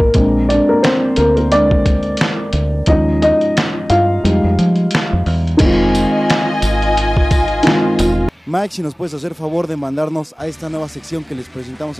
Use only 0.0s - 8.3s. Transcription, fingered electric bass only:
0, 0, Header, 1, 2, 480
1, 0, Start_track
1, 0, Key_signature, -4, "minor"
1, 0, Tempo, 681818
1, 104, Time_signature, 4, 2, 24, 8
1, 5835, End_track
2, 0, Start_track
2, 0, Title_t, "Fingered electric bass"
2, 0, Program_c, 0, 33
2, 107, Note_on_c, 0, 34, 104
2, 417, Note_off_c, 0, 34, 0
2, 828, Note_on_c, 0, 38, 84
2, 1518, Note_off_c, 0, 38, 0
2, 1782, Note_on_c, 0, 38, 87
2, 1982, Note_off_c, 0, 38, 0
2, 2024, Note_on_c, 0, 39, 87
2, 2336, Note_off_c, 0, 39, 0
2, 2745, Note_on_c, 0, 43, 78
2, 2943, Note_off_c, 0, 43, 0
2, 2987, Note_on_c, 0, 41, 102
2, 3099, Note_off_c, 0, 41, 0
2, 3126, Note_on_c, 0, 41, 91
2, 3209, Note_off_c, 0, 41, 0
2, 3229, Note_on_c, 0, 53, 96
2, 3425, Note_off_c, 0, 53, 0
2, 3612, Note_on_c, 0, 41, 85
2, 3693, Note_off_c, 0, 41, 0
2, 3706, Note_on_c, 0, 40, 95
2, 3904, Note_off_c, 0, 40, 0
2, 3945, Note_on_c, 0, 29, 95
2, 4256, Note_off_c, 0, 29, 0
2, 4663, Note_on_c, 0, 32, 85
2, 5355, Note_off_c, 0, 32, 0
2, 5628, Note_on_c, 0, 28, 104
2, 5825, Note_off_c, 0, 28, 0
2, 5835, End_track
0, 0, End_of_file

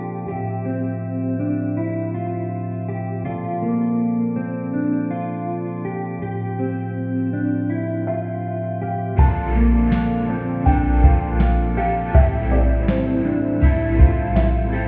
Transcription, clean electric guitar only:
0, 0, Header, 1, 2, 480
1, 0, Start_track
1, 0, Tempo, 740741
1, 187, Time_signature, 4, 2, 24, 8
1, 9638, End_track
2, 0, Start_track
2, 0, Title_t, "Clean electric guitar"
2, 0, Program_c, 0, 27
2, 0, Note_on_c, 0, 67, 65
2, 175, Note_off_c, 0, 67, 0
2, 182, Note_on_c, 0, 67, 80
2, 422, Note_on_c, 0, 60, 68
2, 425, Note_off_c, 0, 67, 0
2, 902, Note_off_c, 0, 60, 0
2, 904, Note_on_c, 0, 62, 65
2, 1146, Note_off_c, 0, 62, 0
2, 1147, Note_on_c, 0, 64, 65
2, 1387, Note_off_c, 0, 64, 0
2, 1389, Note_on_c, 0, 65, 67
2, 1866, Note_off_c, 0, 65, 0
2, 1869, Note_on_c, 0, 67, 66
2, 2103, Note_off_c, 0, 67, 0
2, 2106, Note_on_c, 0, 65, 76
2, 2346, Note_on_c, 0, 58, 67
2, 2347, Note_off_c, 0, 65, 0
2, 2825, Note_on_c, 0, 60, 67
2, 2827, Note_off_c, 0, 58, 0
2, 3065, Note_off_c, 0, 60, 0
2, 3068, Note_on_c, 0, 62, 63
2, 3307, Note_off_c, 0, 62, 0
2, 3308, Note_on_c, 0, 65, 65
2, 3786, Note_off_c, 0, 65, 0
2, 3789, Note_on_c, 0, 67, 62
2, 4024, Note_off_c, 0, 67, 0
2, 4032, Note_on_c, 0, 67, 79
2, 4269, Note_off_c, 0, 67, 0
2, 4271, Note_on_c, 0, 60, 71
2, 4748, Note_off_c, 0, 60, 0
2, 4750, Note_on_c, 0, 62, 69
2, 4987, Note_on_c, 0, 64, 70
2, 4989, Note_off_c, 0, 62, 0
2, 5227, Note_off_c, 0, 64, 0
2, 5234, Note_on_c, 0, 65, 63
2, 5710, Note_off_c, 0, 65, 0
2, 5713, Note_on_c, 0, 67, 64
2, 5950, Note_off_c, 0, 67, 0
2, 5953, Note_on_c, 0, 65, 90
2, 6190, Note_off_c, 0, 65, 0
2, 6193, Note_on_c, 0, 58, 79
2, 6670, Note_off_c, 0, 58, 0
2, 6671, Note_on_c, 0, 60, 76
2, 6905, Note_off_c, 0, 60, 0
2, 6908, Note_on_c, 0, 62, 81
2, 7148, Note_off_c, 0, 62, 0
2, 7151, Note_on_c, 0, 65, 72
2, 7626, Note_off_c, 0, 65, 0
2, 7629, Note_on_c, 0, 67, 81
2, 7860, Note_off_c, 0, 67, 0
2, 7868, Note_on_c, 0, 67, 97
2, 8107, Note_off_c, 0, 67, 0
2, 8107, Note_on_c, 0, 60, 81
2, 8585, Note_off_c, 0, 60, 0
2, 8587, Note_on_c, 0, 62, 81
2, 8827, Note_off_c, 0, 62, 0
2, 8829, Note_on_c, 0, 64, 83
2, 9063, Note_off_c, 0, 64, 0
2, 9066, Note_on_c, 0, 65, 82
2, 9541, Note_off_c, 0, 65, 0
2, 9543, Note_on_c, 0, 67, 75
2, 9638, Note_off_c, 0, 67, 0
2, 9638, End_track
0, 0, End_of_file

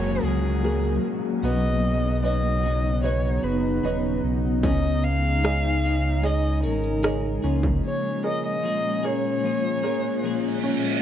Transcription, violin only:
0, 0, Header, 1, 2, 480
1, 0, Start_track
1, 0, Tempo, 800000
1, 860, Time_signature, 4, 2, 24, 8
1, 6607, End_track
2, 0, Start_track
2, 0, Title_t, "Violin"
2, 0, Program_c, 0, 40
2, 0, Note_on_c, 0, 73, 82
2, 146, Note_on_c, 0, 68, 67
2, 155, Note_off_c, 0, 73, 0
2, 623, Note_off_c, 0, 68, 0
2, 865, Note_on_c, 0, 75, 85
2, 1319, Note_off_c, 0, 75, 0
2, 1338, Note_on_c, 0, 75, 88
2, 1795, Note_off_c, 0, 75, 0
2, 1823, Note_on_c, 0, 73, 77
2, 2063, Note_on_c, 0, 71, 64
2, 2072, Note_off_c, 0, 73, 0
2, 2542, Note_off_c, 0, 71, 0
2, 2789, Note_on_c, 0, 75, 85
2, 3024, Note_on_c, 0, 77, 106
2, 3033, Note_off_c, 0, 75, 0
2, 3752, Note_on_c, 0, 75, 84
2, 3761, Note_off_c, 0, 77, 0
2, 3980, Note_off_c, 0, 75, 0
2, 3984, Note_on_c, 0, 70, 73
2, 4438, Note_off_c, 0, 70, 0
2, 4713, Note_on_c, 0, 73, 85
2, 4930, Note_off_c, 0, 73, 0
2, 4955, Note_on_c, 0, 75, 95
2, 5060, Note_off_c, 0, 75, 0
2, 5075, Note_on_c, 0, 75, 89
2, 5431, Note_on_c, 0, 73, 92
2, 5440, Note_off_c, 0, 75, 0
2, 6386, Note_off_c, 0, 73, 0
2, 6607, End_track
0, 0, End_of_file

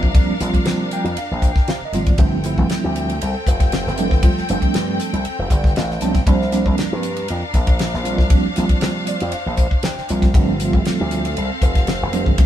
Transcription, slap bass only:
0, 0, Header, 1, 3, 480
1, 0, Start_track
1, 0, Tempo, 509771
1, 145, Time_signature, 4, 2, 24, 8
1, 11731, End_track
2, 0, Start_track
2, 0, Title_t, "Slap bass"
2, 0, Program_c, 0, 36
2, 30, Note_on_c, 0, 36, 66
2, 134, Note_off_c, 0, 36, 0
2, 378, Note_on_c, 0, 34, 79
2, 499, Note_off_c, 0, 34, 0
2, 616, Note_on_c, 0, 48, 81
2, 841, Note_off_c, 0, 48, 0
2, 981, Note_on_c, 0, 41, 80
2, 1089, Note_off_c, 0, 41, 0
2, 1236, Note_on_c, 0, 34, 70
2, 1455, Note_off_c, 0, 34, 0
2, 1583, Note_on_c, 0, 48, 85
2, 1702, Note_off_c, 0, 48, 0
2, 1811, Note_on_c, 0, 32, 78
2, 2038, Note_off_c, 0, 32, 0
2, 2056, Note_on_c, 0, 31, 89
2, 2398, Note_off_c, 0, 31, 0
2, 2427, Note_on_c, 0, 31, 79
2, 2532, Note_off_c, 0, 31, 0
2, 2674, Note_on_c, 0, 38, 88
2, 2996, Note_off_c, 0, 38, 0
2, 3033, Note_on_c, 0, 36, 85
2, 3147, Note_off_c, 0, 36, 0
2, 3270, Note_on_c, 0, 29, 68
2, 3605, Note_off_c, 0, 29, 0
2, 3642, Note_on_c, 0, 29, 74
2, 3874, Note_off_c, 0, 29, 0
2, 3874, Note_on_c, 0, 31, 65
2, 3976, Note_off_c, 0, 31, 0
2, 4234, Note_on_c, 0, 29, 78
2, 4347, Note_off_c, 0, 29, 0
2, 4469, Note_on_c, 0, 43, 78
2, 4687, Note_off_c, 0, 43, 0
2, 4831, Note_on_c, 0, 36, 78
2, 4934, Note_off_c, 0, 36, 0
2, 5072, Note_on_c, 0, 29, 62
2, 5174, Note_off_c, 0, 29, 0
2, 5184, Note_on_c, 0, 31, 69
2, 5399, Note_off_c, 0, 31, 0
2, 5430, Note_on_c, 0, 33, 80
2, 5643, Note_off_c, 0, 33, 0
2, 5666, Note_on_c, 0, 35, 76
2, 5880, Note_off_c, 0, 35, 0
2, 5903, Note_on_c, 0, 36, 90
2, 6241, Note_off_c, 0, 36, 0
2, 6270, Note_on_c, 0, 36, 69
2, 6373, Note_off_c, 0, 36, 0
2, 6521, Note_on_c, 0, 43, 83
2, 6840, Note_off_c, 0, 43, 0
2, 6875, Note_on_c, 0, 41, 75
2, 6987, Note_off_c, 0, 41, 0
2, 7102, Note_on_c, 0, 34, 74
2, 7441, Note_off_c, 0, 34, 0
2, 7477, Note_on_c, 0, 34, 73
2, 7707, Note_off_c, 0, 34, 0
2, 7707, Note_on_c, 0, 36, 65
2, 7812, Note_off_c, 0, 36, 0
2, 8074, Note_on_c, 0, 34, 82
2, 8180, Note_off_c, 0, 34, 0
2, 8314, Note_on_c, 0, 48, 84
2, 8529, Note_off_c, 0, 48, 0
2, 8676, Note_on_c, 0, 41, 77
2, 8776, Note_off_c, 0, 41, 0
2, 8908, Note_on_c, 0, 34, 74
2, 9130, Note_off_c, 0, 34, 0
2, 9258, Note_on_c, 0, 48, 86
2, 9377, Note_off_c, 0, 48, 0
2, 9510, Note_on_c, 0, 36, 68
2, 9727, Note_off_c, 0, 36, 0
2, 9741, Note_on_c, 0, 31, 80
2, 10080, Note_off_c, 0, 31, 0
2, 10107, Note_on_c, 0, 31, 69
2, 10211, Note_off_c, 0, 31, 0
2, 10362, Note_on_c, 0, 38, 93
2, 10680, Note_off_c, 0, 38, 0
2, 10711, Note_on_c, 0, 36, 80
2, 10825, Note_off_c, 0, 36, 0
2, 10942, Note_on_c, 0, 29, 71
2, 11280, Note_off_c, 0, 29, 0
2, 11321, Note_on_c, 0, 29, 74
2, 11547, Note_off_c, 0, 29, 0
2, 11547, Note_on_c, 0, 31, 71
2, 11651, Note_off_c, 0, 31, 0
2, 11731, End_track
3, 0, Start_track
3, 0, Title_t, "Muted slap bass strokes"
3, 265, Note_on_c, 9, 29, 34
3, 359, Note_off_c, 9, 29, 0
3, 1097, Note_on_c, 9, 29, 38
3, 1191, Note_off_c, 9, 29, 0
3, 1706, Note_on_c, 9, 29, 31
3, 1800, Note_off_c, 9, 29, 0
3, 2551, Note_on_c, 9, 29, 37
3, 2646, Note_off_c, 9, 29, 0
3, 4123, Note_on_c, 9, 29, 38
3, 4217, Note_off_c, 9, 29, 0
3, 4949, Note_on_c, 9, 29, 33
3, 5043, Note_off_c, 9, 29, 0
3, 6394, Note_on_c, 9, 29, 38
3, 6488, Note_off_c, 9, 29, 0
3, 7964, Note_on_c, 9, 29, 30
3, 8058, Note_off_c, 9, 29, 0
3, 8788, Note_on_c, 9, 29, 34
3, 8882, Note_off_c, 9, 29, 0
3, 9396, Note_on_c, 9, 29, 32
3, 9491, Note_off_c, 9, 29, 0
3, 10227, Note_on_c, 9, 29, 38
3, 10321, Note_off_c, 9, 29, 0
3, 11731, End_track
0, 0, End_of_file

